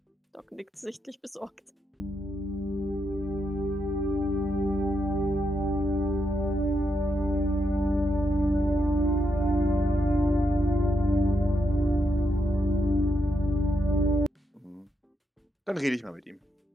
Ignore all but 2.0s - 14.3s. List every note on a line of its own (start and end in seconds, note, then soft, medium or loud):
2.00 14.05 G1 medium
2.00 14.05 D2 medium
2.00 14.26 G3 soft
2.00 14.26 D4 medium
2.00 7.84 G4 medium
7.54 14.06 F4 medium
14.05 14.26 G1 medium
14.05 14.26 D2 medium
14.05 14.26 A#4 medium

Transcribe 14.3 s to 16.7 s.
Mhm. Dann rede ich mal mit ihm.